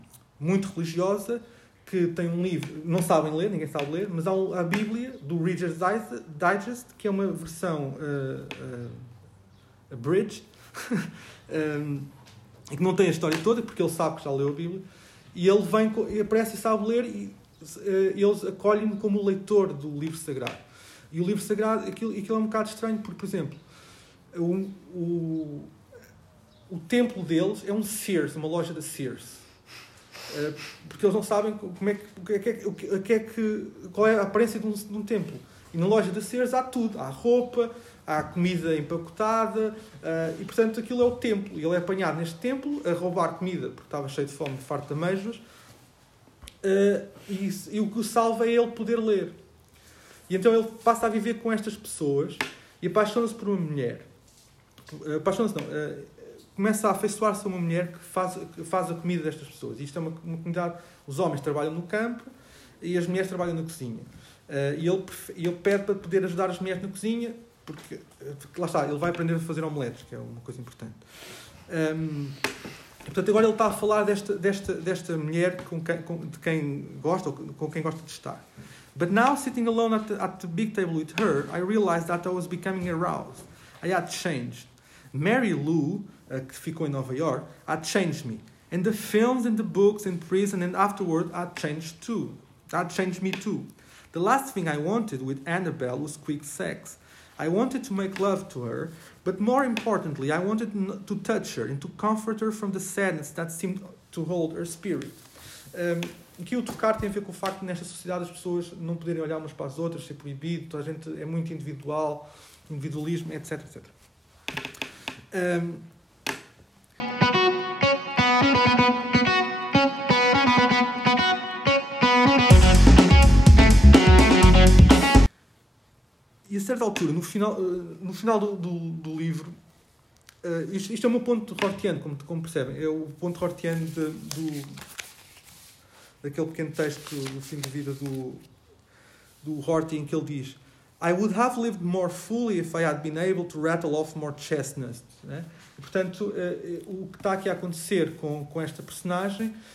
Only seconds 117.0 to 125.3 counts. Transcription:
117.22 117.27 B3 medium
117.35 117.46 F#4 medium
117.83 117.91 C#4 medium
118.18 118.41 B3 medium
118.42 118.51 C#4 medium
118.55 118.65 B3 medium
118.66 118.71 B3 medium
118.79 118.86 B3 medium
119.15 119.19 B3 medium
119.27 119.38 F#4 medium
119.75 119.83 C#4 medium
120.10 120.33 B3 loud
120.35 120.43 C#4 medium
120.47 120.57 B3 medium
120.59 120.63 B3 medium
120.71 120.79 B3 medium
121.07 121.12 B3 medium
121.19 121.30 F#4 medium
121.67 121.75 C#4 medium
122.03 122.25 B3 medium
122.27 122.35 C#4 medium
122.39 122.49 B3 medium
122.50 122.88 F#1 loud
122.50 122.55 F#3 loud
122.50 kick loud
122.50 crash medium
122.50 ride medium
122.63 122.71 F#3 loud
122.63 ride soft
122.75 ride medium
122.87 122.95 B1 medium
122.87 snare soft
122.98 123.03 F#3 loud
122.98 snare loud
122.98 ride medium
123.11 123.22 C#4 medium
123.11 kick loud
123.22 123.39 F#1 medium
123.22 ride medium
123.46 123.76 F#1 loud
123.46 kick loud
123.46 ride medium
123.59 123.67 A3 medium
123.59 snare soft
123.70 ride medium
123.83 123.91 C#2 medium
123.94 124.17 F#3 loud
123.94 snare loud
123.94 ride medium
124.07 kick medium
124.19 124.27 A3 medium
124.19 snare medium
124.19 ride medium
124.31 124.41 F#3 medium
124.31 snare soft
124.42 124.80 F#1 loud
124.42 124.47 F#3 loud
124.42 ride medium
124.55 124.63 F#3 loud
124.67 ride medium
124.79 124.87 B1 medium
124.79 kick loud
124.90 124.95 F#3 loud
124.90 snare loud
124.90 open hi-hat medium
125.03 125.14 C#4 medium
125.14 125.26 F#1 medium
125.14 snare medium
125.14 ride medium

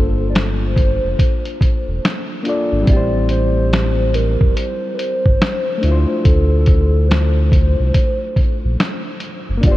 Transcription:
0.00 1.00 G1 medium
0.00 2.38 A#3 medium
0.00 2.40 D4 medium
0.00 2.41 F4 medium
0.00 0.29 A4 medium
0.00 2.43 A4 medium
0.00 2.45 C5 medium
0.30 0.36 D5 medium
0.35 2.03 C5 medium
0.35 finger snap medium
0.35 snare loud
0.35 closed hi-hat medium
0.76 kick medium
0.76 closed hi-hat medium
1.04 1.16 F1 medium
1.19 kick medium
1.19 closed hi-hat medium
1.45 closed hi-hat soft
1.61 kick medium
1.61 closed hi-hat medium
1.88 2.00 E1 medium
2.05 finger snap medium
2.05 snare loud
2.05 closed hi-hat medium
2.43 2.86 A#3 medium
2.43 2.87 D4 medium
2.43 2.88 F4 medium
2.43 closed hi-hat medium
2.48 2.89 A4 soft
2.48 2.89 D5 medium
2.72 2.85 G#1 medium
2.82 5.77 G3 medium
2.82 5.78 C4 medium
2.87 4.38 A1 loud
2.87 5.80 E4 medium
2.87 3.27 D5 loud
2.87 kick loud
2.87 closed hi-hat medium
2.93 5.82 G4 medium
2.93 5.84 C5 medium
3.29 4.16 C5 loud
3.29 closed hi-hat medium
3.73 finger snap medium
3.73 snare medium
3.73 closed hi-hat medium
4.14 4.57 A#4 loud
4.14 closed hi-hat medium
4.41 4.54 F1 medium
4.41 kick medium
4.56 4.93 C5 loud
4.56 closed hi-hat medium
4.95 4.99 B4 medium
4.95 6.23 C5 loud
4.99 closed hi-hat medium
5.26 5.38 G1 medium
5.26 kick medium
5.42 finger snap medium
5.42 snare loud
5.42 closed hi-hat medium
5.78 9.14 A3 medium
5.78 9.16 D4 medium
5.83 6.06 D2 loud
5.83 9.18 E4 medium
5.83 closed hi-hat medium
5.88 9.20 F4 medium
5.88 9.21 C5 medium
6.24 7.75 D2 medium
6.24 7.10 A4 loud
6.24 kick loud
6.24 closed hi-hat medium
6.66 kick medium
6.66 closed hi-hat medium
7.09 8.78 C5 medium
7.09 finger snap medium
7.09 snare medium
7.09 closed hi-hat medium
7.52 kick medium
7.52 closed hi-hat medium
7.80 7.92 C2 medium
7.95 kick medium
7.95 closed hi-hat medium
8.36 kick medium
8.36 closed hi-hat medium
8.65 8.77 A#1 medium
8.80 finger snap medium
8.80 snare loud
8.80 closed hi-hat medium
9.20 closed hi-hat medium
9.49 9.61 F#1 medium
9.57 9.76 A#3 medium
9.57 9.76 D4 medium
9.63 9.76 G1 loud
9.63 9.76 F4 medium
9.63 9.76 D5 loud
9.63 kick loud
9.63 closed hi-hat medium
9.68 9.76 G4 medium
9.68 9.76 C5 medium

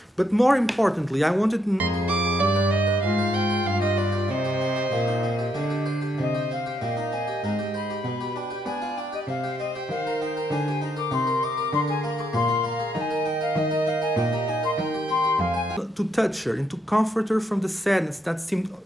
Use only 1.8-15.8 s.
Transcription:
1.80 2.36 F2 medium
1.80 2.42 F2 medium
1.80 2.42 G#4 medium
1.94 2.10 G#4 medium
2.08 2.25 F4 medium
2.08 2.41 D6 loud
2.24 2.40 G#4 medium
2.39 2.98 G2 medium
2.39 3.02 G2 medium
2.39 3.03 G4 medium
2.39 2.72 D5 loud
2.56 2.72 B4 medium
2.70 3.01 D#5 loud
2.87 3.03 B4 medium
3.02 3.64 G#2 medium
3.02 3.62 G#2 medium
3.02 4.28 F4 medium
3.02 3.36 F5 loud
3.18 3.35 C5 medium
3.33 3.50 C4 medium
3.33 3.68 G5 loud
3.50 3.66 C5 medium
3.66 4.25 G2 medium
3.66 4.31 G2 medium
3.66 3.81 F5 loud
3.82 3.98 G4 medium
3.82 3.99 D#5 medium
3.97 4.14 B3 medium
3.97 4.32 D5 medium
4.12 4.29 G4 soft
4.28 4.88 C3 medium
4.28 4.92 C3 medium
4.28 5.56 C5 medium
4.28 5.85 D#5 medium
4.45 4.62 G4 medium
4.61 4.78 C4 soft
4.76 4.93 G4 soft
4.92 5.52 A#2 medium
4.92 5.55 A#2 medium
4.92 5.09 C4 medium
5.07 5.25 D#4 soft
5.23 5.40 C4 medium
5.39 5.56 G4 soft
5.54 6.15 D3 medium
5.54 6.18 D3 medium
5.54 5.72 C4 medium
5.70 5.88 G4 soft
5.86 6.03 C5 medium
6.01 6.18 G4 soft
6.18 6.77 C3 soft
6.18 6.78 C3 medium
6.18 6.78 C5 medium
6.18 6.49 D#5 medium
6.35 6.51 G4 soft
6.51 6.67 C4 soft
6.51 6.84 F5 medium
6.66 6.82 G4 soft
6.81 7.39 A#2 soft
6.81 7.39 A#2 medium
6.81 6.98 C4 soft
6.81 8.02 D#5 medium
6.81 6.97 G5 medium
6.97 7.13 D#4 soft
6.97 7.14 A#5 medium
7.12 7.28 C4 soft
7.12 7.43 G#5 medium
7.28 7.44 G4 soft
7.43 8.00 G#2 medium
7.43 8.01 G#2 soft
7.43 7.59 C4 soft
7.43 7.50 A#5 medium
7.59 7.75 G4 soft
7.74 7.90 C5 soft
7.74 8.38 B5 medium
7.90 8.05 G4 soft
8.04 8.62 B2 medium
8.04 8.62 B2 soft
8.04 8.67 B4 medium
8.21 8.36 G4 soft
8.36 8.52 D4 soft
8.36 8.65 G5 medium
8.50 8.67 G4 soft
8.65 9.24 B3 medium
8.65 9.24 B3 soft
8.65 8.82 D4 soft
8.65 9.28 D5 medium
8.65 8.98 G#5 medium
8.82 8.98 F4 soft
8.97 9.14 D4 soft
8.97 9.12 G5 medium
9.13 9.28 G4 soft
9.13 9.19 D#5 medium
9.27 9.86 C3 medium
9.27 9.86 C3 soft
9.27 11.11 C5 medium
9.27 9.58 F5 medium
9.44 9.60 G4 soft
9.58 9.76 C4 soft
9.58 9.74 D#5 medium
9.75 9.90 G4 soft
9.75 9.81 G5 medium
9.89 10.47 D#3 medium
9.89 10.48 D#3 soft
9.89 10.22 F5 medium
10.07 10.22 A#4 soft
10.21 10.37 D#4 soft
10.21 10.53 G5 medium
10.37 10.52 A#4 soft
10.51 11.08 D3 medium
10.51 10.67 D#4 soft
10.51 10.82 G#5 medium
10.68 10.83 G4 soft
10.82 10.97 D#4 soft
10.82 10.88 A#5 medium
10.96 11.13 A#4 soft
10.96 11.14 D6 medium
11.11 11.69 C3 soft
11.11 11.69 C3 medium
11.11 11.28 D#4 soft
11.11 12.36 A#4 medium
11.11 11.45 C6 medium
11.27 11.43 A#4 soft
11.43 11.59 D#5 soft
11.43 11.73 D6 medium
11.58 11.73 A#4 soft
11.73 12.30 D3 medium
11.73 11.80 C6 medium
11.88 12.04 G#4 soft
11.88 12.03 G#5 medium
12.03 12.20 A#3 soft
12.03 12.21 A#5 medium
12.18 12.35 G#4 soft
12.18 12.33 D6 medium
12.33 12.91 A#2 medium
12.33 12.50 A#3 soft
12.33 12.95 F5 medium
12.33 12.66 C6 medium
12.48 12.65 F4 soft
12.64 12.80 A#3 soft
12.64 12.96 A#5 medium
12.79 12.95 G#4 soft
12.95 13.52 D#3 medium
12.95 14.79 D#5 medium
12.95 13.01 A#5 medium
13.00 13.27 G#5 medium
13.11 13.26 A#4 soft
13.25 13.41 D#4 soft
13.25 13.41 G5 medium
13.41 13.56 A#4 soft
13.41 13.58 F5 medium
13.56 14.13 D#3 medium
13.56 13.88 D#5 medium
13.71 13.87 A#4 medium
13.87 14.02 D#4 soft
13.87 14.03 F5 medium
14.02 14.18 A#4 soft
14.02 14.16 G#5 medium
14.16 14.74 A#2 medium
14.16 14.74 A#2 soft
14.16 14.33 D#4 soft
14.16 14.23 G5 medium
14.33 14.48 G4 soft
14.33 14.50 A#5 medium
14.48 14.64 D#4 soft
14.48 14.63 G#5 medium
14.63 14.78 A#4 soft
14.63 14.70 C6 medium
14.77 15.35 D#3 medium
14.77 15.42 G5 medium
14.77 14.85 A#5 medium
14.94 15.10 G4 soft
15.08 15.24 C4 soft
15.08 15.41 C6 medium
15.24 15.39 G4 soft
15.39 15.77 F2 soft
15.39 15.77 F2 medium
15.39 15.54 F5 medium
15.39 15.77 G#5 medium
15.54 15.70 C5 soft
15.54 15.61 G#5 medium
15.70 15.77 F4 soft
15.70 15.77 G5 medium

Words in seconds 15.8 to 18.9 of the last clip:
to touch her and to comfort her from the sadness that seemed